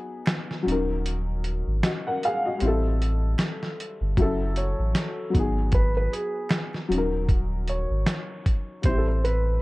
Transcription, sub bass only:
0.67 1.63 D#1 loud
1.67 1.82 G#1 loud
2.62 3.35 A1 loud
4.01 4.16 G1 loud
4.18 4.75 F#1 loud
4.79 4.94 A1 medium
5.35 6.08 G#1 loud
6.90 7.86 D#1 loud
7.90 8.06 G#1 medium
8.84 9.58 A1 loud

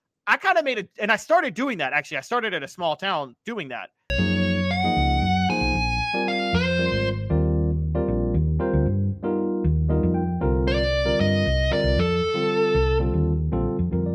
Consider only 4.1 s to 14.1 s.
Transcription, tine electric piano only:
4.19 4.58 F3 medium
4.19 4.58 A#3 medium
4.19 4.58 D#4 medium
4.19 4.58 G#4 medium
4.19 4.58 C#5 medium
4.83 5.23 F3 medium
4.83 5.23 A#3 medium
4.83 5.23 D#4 medium
4.83 5.24 G#4 medium
4.83 5.24 D#5 medium
5.49 5.75 F3 medium
5.49 5.75 A#3 medium
5.49 5.75 D#4 medium
5.49 5.75 G#4 medium
5.49 5.75 C5 medium
6.13 6.53 G3 medium
6.13 6.53 C4 medium
6.13 6.53 F4 medium
6.13 6.53 A#4 medium
6.13 6.53 D5 medium
6.78 7.10 G3 medium
6.78 7.10 C4 medium
6.78 7.10 F4 medium
6.78 7.10 A#4 medium
6.78 7.10 D5 medium
7.30 7.69 G3 medium
7.30 7.70 C4 medium
7.30 7.69 F4 medium
7.30 7.70 A#4 medium
7.30 7.70 D5 medium
7.95 8.34 G3 medium
7.95 8.34 C4 medium
7.95 8.34 F4 medium
7.95 8.35 A#4 medium
7.95 8.35 D5 medium
8.59 8.86 G3 medium
8.59 8.85 C4 medium
8.59 8.86 F4 medium
8.59 8.86 A#4 medium
8.59 8.86 C5 loud
9.23 9.63 G3 medium
9.23 9.63 B3 medium
9.23 9.63 D#4 medium
9.23 9.64 F4 medium
9.23 9.64 A#4 medium
9.89 10.21 G3 medium
9.89 10.21 B3 medium
9.89 10.21 D#4 medium
9.89 10.21 F4 medium
9.89 10.21 A#4 medium
9.89 10.14 D#5 medium
10.14 10.39 G5 medium
10.40 10.80 D3 medium
10.40 10.80 G3 medium
10.40 10.80 C4 medium
10.40 10.81 F4 medium
10.40 10.81 A#4 loud
11.05 11.45 D3 medium
11.05 11.45 G3 medium
11.05 11.45 C4 medium
11.05 11.45 F4 medium
11.05 11.45 A#4 medium
11.70 11.96 D3 medium
11.70 11.97 G3 medium
11.70 11.96 C4 medium
11.70 11.97 F4 medium
11.70 11.97 A#4 medium
12.34 12.74 D3 medium
12.34 12.74 G3 medium
12.34 12.75 C4 medium
12.34 12.74 F4 medium
12.34 12.75 A4 medium
13.00 13.31 D3 medium
13.00 13.32 G3 medium
13.00 13.31 C4 medium
13.00 13.32 F4 medium
13.00 13.32 A4 medium
13.52 13.76 D3 medium
13.52 13.76 G3 medium
13.52 13.76 C4 medium
13.52 13.76 F4 medium
13.52 13.76 A4 medium
13.91 14.15 D3 medium
13.91 14.15 G3 medium
13.91 14.15 C4 medium
13.91 14.15 F4 medium
13.91 14.15 A#4 medium
14.06 14.15 D5 medium

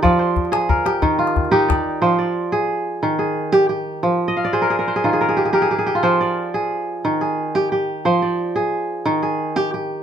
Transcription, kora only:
0.00 1.08 F3 medium
0.00 0.71 F4 medium
0.00 0.58 G4 medium
0.00 1.08 D5 medium
0.19 1.38 C5 medium
0.52 0.91 G#4 medium
0.69 1.96 A#4 medium
0.85 1.51 G4 medium
1.02 2.08 D#3 medium
1.19 2.70 F4 medium
1.51 2.25 D#4 medium
1.51 2.58 G4 medium
1.68 2.18 D5 medium
2.02 3.08 F3 medium
2.02 3.20 C5 medium
2.19 3.09 D5 soft
2.52 3.18 G#4 medium
3.03 4.09 D#3 medium
3.19 3.75 G#4 medium
3.52 3.69 G4 medium
3.69 4.59 G4 medium
4.03 5.09 F3 medium
4.28 4.50 D#5 medium
4.37 5.37 F5 medium
4.44 5.10 D5 medium
4.53 4.70 G#4 medium
4.53 4.87 C5 medium
4.62 4.78 A#4 medium
4.70 4.95 G#4 medium
4.79 5.20 A#4 medium
4.88 6.03 C5 medium
4.96 5.13 G#4 medium
5.04 6.10 D#3 medium
5.04 5.95 F4 medium
5.13 5.28 G#4 medium
5.21 5.53 A#4 medium
5.29 5.45 G#4 medium
5.37 5.52 G4 medium
5.45 5.61 G#4 medium
5.53 5.71 G4 medium
5.53 6.81 A#4 medium
5.62 5.78 G#4 medium
5.71 5.86 G4 medium
5.78 6.54 G#4 medium
5.87 6.60 G4 medium
5.95 7.46 F4 medium
6.03 7.10 F3 medium
6.03 7.22 C5 medium
6.21 7.11 D5 medium
6.54 7.21 G#4 medium
7.05 8.11 D#3 medium
7.21 7.78 G#4 medium
7.55 7.71 G4 medium
7.72 8.62 G4 medium
8.05 9.11 F3 medium
8.05 9.24 C5 medium
8.22 9.12 D5 soft
8.56 9.22 G#4 medium
9.05 10.03 D#3 medium
9.23 9.80 G#4 medium
9.56 9.73 G4 medium
9.74 10.03 G4 soft

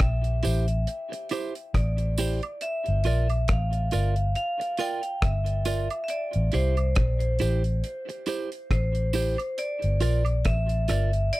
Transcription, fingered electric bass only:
0.01 0.41 A#1 medium
0.45 0.85 A1 medium
1.75 2.39 A1 medium
2.88 3.07 G1 medium
3.07 3.46 A#1 loud
3.50 3.90 A1 medium
3.94 4.34 G1 medium
5.23 5.87 G1 medium
6.36 6.53 A1 medium
6.54 6.94 C2 medium
6.98 7.38 A#1 medium
7.42 7.81 A1 medium
8.72 9.36 A1 medium
9.84 10.03 G1 medium
10.03 10.43 A#1 loud
10.46 10.86 A1 medium
10.90 11.30 G1 medium

